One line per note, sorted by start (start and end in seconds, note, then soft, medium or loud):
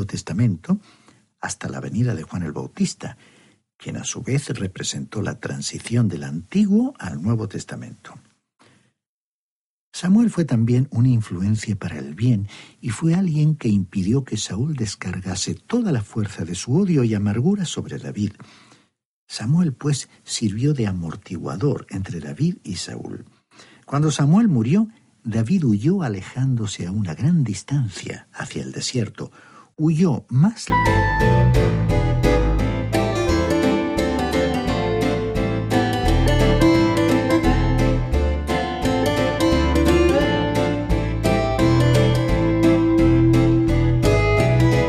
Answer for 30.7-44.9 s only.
30.70 30.84 A1 medium
30.70 30.87 B5 loud
30.84 31.18 G1 loud
30.84 30.96 E3 medium
30.84 30.96 G3 loud
30.84 30.96 C4 medium
30.84 30.97 E4 loud
30.84 30.97 A4 loud
30.84 31.41 A5 loud
31.19 31.53 B1 medium
31.19 31.40 B2 medium
31.19 31.40 F3 medium
31.19 31.41 A3 medium
31.19 31.41 D4 medium
31.19 31.41 A4 medium
31.19 31.41 B4 medium
31.55 31.88 A1 loud
31.55 31.66 B2 medium
31.55 31.66 F3 medium
31.55 31.66 A3 medium
31.55 31.66 D4 loud
31.55 31.66 A4 loud
31.55 31.66 B4 loud
31.89 32.22 E1 medium
31.89 32.09 E3 medium
31.89 32.09 B3 medium
31.89 32.10 D4 medium
31.89 32.10 G#4 medium
31.89 32.10 B4 medium
32.23 32.57 G#1 loud
32.23 32.35 E3 medium
32.23 32.35 B3 medium
32.23 32.35 D4 medium
32.23 32.35 G#4 loud
32.23 32.35 B4 loud
32.59 33.14 A1 medium
32.59 32.79 E3 medium
32.59 32.79 G3 medium
32.59 32.79 C4 medium
32.59 32.79 E4 medium
32.59 32.79 A4 medium
32.92 33.04 E3 medium
32.92 33.04 G3 medium
32.92 33.04 C4 medium
32.92 33.04 E4 medium
32.92 33.15 G4 loud
32.92 33.05 A4 medium
32.92 33.14 E5 medium
33.12 33.29 F4 medium
33.12 33.28 D5 medium
33.27 33.83 E2 medium
33.27 33.48 E3 medium
33.27 33.48 G3 medium
33.27 33.48 C4 medium
33.27 33.49 E4 loud
33.27 33.49 E4 medium
33.27 33.49 A4 medium
33.27 33.47 C5 medium
33.48 33.98 D4 loud
33.48 33.93 A4 medium
33.63 33.73 E3 medium
33.63 33.73 G3 medium
33.63 33.74 C4 medium
33.63 33.74 E4 medium
33.63 33.74 A4 loud
33.96 34.52 D2 medium
33.96 34.18 D3 medium
33.96 34.18 F3 medium
33.96 34.18 C4 medium
33.96 34.18 D4 medium
33.96 34.17 A4 medium
33.96 34.18 A4 medium
34.18 34.31 B3 medium
34.18 34.31 G4 medium
34.31 34.42 D3 medium
34.31 34.42 F3 medium
34.31 34.43 C4 medium
34.31 34.51 C4 medium
34.31 34.43 D4 medium
34.31 34.51 A4 medium
34.31 34.43 A4 medium
34.54 34.68 B3 medium
34.54 34.70 G4 medium
34.65 35.21 A1 medium
34.65 34.87 D3 medium
34.65 34.87 F3 medium
34.65 35.23 A3 medium
34.65 34.87 C4 medium
34.65 34.87 D4 medium
34.65 35.23 F4 medium
34.65 34.87 A4 medium
35.01 35.12 D3 medium
35.01 35.12 F3 medium
35.01 35.12 C4 medium
35.01 35.12 D4 loud
35.01 35.12 A4 medium
35.35 35.90 A1 medium
35.35 35.56 E3 medium
35.35 35.56 G3 medium
35.35 35.56 C4 medium
35.35 35.56 E4 medium
35.35 35.56 A4 medium
35.70 35.81 E3 medium
35.70 35.81 G3 medium
35.70 35.91 B3 medium
35.70 35.81 C4 medium
35.70 35.81 E4 medium
35.70 35.90 G4 medium
35.70 35.81 A4 medium
35.93 36.05 B3 medium
35.93 36.05 G4 medium
36.03 36.59 E1 medium
36.03 36.25 E3 medium
36.03 36.25 G3 medium
36.03 36.26 C4 medium
36.03 36.26 E4 medium
36.03 36.25 A4 medium
36.03 36.26 A4 medium
36.08 36.27 C4 medium
36.26 36.62 D4 loud
36.26 36.58 A4 medium
36.39 36.50 E3 medium
36.39 36.50 G3 medium
36.39 36.50 C4 loud
36.39 36.50 E4 medium
36.39 36.50 A4 medium
36.60 36.93 E4 loud
36.60 36.92 C5 medium
36.73 37.29 A1 medium
36.73 36.94 E3 medium
36.73 36.95 G3 medium
36.73 36.95 C4 medium
36.73 36.95 E4 medium
36.73 36.95 A4 medium
36.95 37.10 D4 medium
36.95 37.08 B4 medium
37.08 37.19 E3 medium
37.08 37.19 G3 medium
37.08 37.19 C4 medium
37.08 37.31 C4 medium
37.08 37.20 E4 medium
37.08 37.20 A4 medium
37.08 37.29 A4 medium
37.29 37.35 E4 medium
37.29 37.36 C5 medium
37.43 37.99 E1 medium
37.43 37.64 E3 medium
37.43 37.64 G3 medium
37.43 37.64 C4 medium
37.43 37.95 C4 medium
37.43 37.64 E4 medium
37.43 37.95 A4 medium
37.43 37.64 A4 medium
37.78 37.89 E3 medium
37.78 37.89 G3 medium
37.78 37.89 C4 medium
37.78 37.89 E4 medium
37.78 37.90 A4 medium
38.11 38.67 D2 medium
38.11 38.33 D3 medium
38.11 38.33 F3 medium
38.11 38.33 C4 medium
38.11 38.33 D4 medium
38.11 38.33 A4 medium
38.47 38.58 D3 medium
38.47 38.58 F3 medium
38.47 38.84 B3 medium
38.47 38.58 C4 medium
38.47 38.58 D4 medium
38.47 38.80 F4 medium
38.47 38.59 A4 loud
38.81 39.37 A1 medium
38.81 39.02 D3 medium
38.81 39.02 F3 medium
38.81 39.02 C4 medium
38.81 39.03 C4 medium
38.81 39.02 D4 medium
38.81 39.03 A4 medium
38.81 39.02 A4 medium
39.03 39.37 D4 medium
39.03 39.35 A4 medium
39.16 39.27 D3 medium
39.16 39.27 F3 medium
39.16 39.28 C4 medium
39.16 39.28 D4 medium
39.16 39.28 A4 loud
39.39 39.71 E4 loud
39.39 39.71 C5 medium
39.51 40.07 D2 medium
39.51 39.71 D3 medium
39.51 39.72 F3 medium
39.51 39.72 C4 medium
39.51 39.72 D4 medium
39.51 39.72 A4 medium
39.74 39.80 D4 medium
39.74 39.80 B4 medium
39.85 39.97 D3 medium
39.85 39.96 F3 medium
39.85 39.97 C4 medium
39.85 39.97 D4 medium
39.85 40.09 F4 loud
39.85 39.97 A4 medium
39.85 40.06 D5 medium
40.09 40.73 D4 medium
40.09 40.74 A4 medium
40.20 40.76 A1 medium
40.20 40.41 D3 medium
40.20 40.41 F3 medium
40.20 40.41 C4 medium
40.20 40.41 D4 medium
40.20 40.42 A4 medium
40.55 40.66 D3 medium
40.55 40.66 F3 medium
40.55 40.66 C4 medium
40.55 40.66 D4 medium
40.55 40.66 A4 loud
40.89 41.45 A1 medium
40.89 41.10 E3 medium
40.89 41.10 G3 medium
40.89 41.11 C4 medium
40.89 41.11 E4 medium
40.89 41.11 A4 medium
41.24 41.36 E3 medium
41.24 41.36 G3 medium
41.24 41.36 C4 medium
41.24 41.36 E4 medium
41.24 41.58 G4 loud
41.24 41.36 A4 loud
41.24 41.57 E5 medium
41.58 42.14 E1 medium
41.58 41.80 E3 medium
41.58 41.80 G3 medium
41.58 41.80 C4 medium
41.58 41.78 E4 medium
41.58 41.80 E4 medium
41.58 41.80 A4 medium
41.58 41.78 C5 medium
41.80 41.94 D4 medium
41.80 41.93 B4 medium
41.93 42.05 E3 medium
41.93 42.05 G3 medium
41.93 42.05 C4 medium
41.93 42.15 D4 medium
41.93 42.05 E4 medium
41.93 42.13 A4 medium
41.93 42.05 A4 loud
42.13 43.50 E4 medium
42.13 43.49 C5 medium
42.28 42.84 A1 medium
42.28 42.49 E3 medium
42.28 42.49 G3 medium
42.28 42.49 C4 medium
42.28 42.50 E4 medium
42.28 42.50 A4 medium
42.63 42.74 E3 medium
42.63 42.74 G3 medium
42.63 42.75 C4 medium
42.63 42.75 E4 medium
42.63 42.75 A4 medium
42.99 43.54 E1 medium
42.99 43.19 E3 medium
42.99 43.19 G3 medium
42.99 43.19 C4 medium
42.99 43.19 E4 medium
42.99 43.19 A4 medium
43.34 43.44 E3 medium
43.34 43.44 G3 medium
43.34 43.44 C4 medium
43.34 43.45 E4 medium
43.34 43.45 A4 medium
43.67 43.95 E1 medium
43.67 43.89 E3 medium
43.67 43.89 B3 medium
43.67 43.89 D4 medium
43.67 43.89 G#4 medium
43.67 43.89 B4 medium
44.03 44.32 G#1 medium
44.03 44.13 E3 medium
44.03 44.14 B3 medium
44.03 44.14 D4 medium
44.03 44.14 G#4 medium
44.03 44.39 G#4 loud
44.03 44.14 B4 medium
44.03 44.36 E5 medium
44.37 44.67 B1 medium
44.37 44.58 E3 medium
44.37 44.58 B3 medium
44.37 44.58 D4 medium
44.37 44.45 G4 medium
44.37 44.58 G#4 medium
44.37 44.58 B4 medium
44.37 44.53 E5 medium
44.59 44.89 E4 medium
44.59 44.89 B4 medium
44.72 44.89 C2 medium
44.72 44.83 E3 medium
44.72 44.83 B3 medium
44.72 44.83 D4 medium
44.72 44.83 G#4 loud
44.72 44.83 B4 loud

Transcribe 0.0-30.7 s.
Testamento, hasta la venida de Juan el Bautista, quien a su vez representó la transición del Antiguo al Nuevo Testamento. Samuel fue también una influencia para el bien y fue alguien que impidió que Saúl descargase toda la fuerza de su odio y amargura sobre David. Samuel, pues, sirvió de amortiguador entre David y Saúl. Cuando Samuel murió, David huyó alejándose a una gran distancia hacia el desierto. Huyó más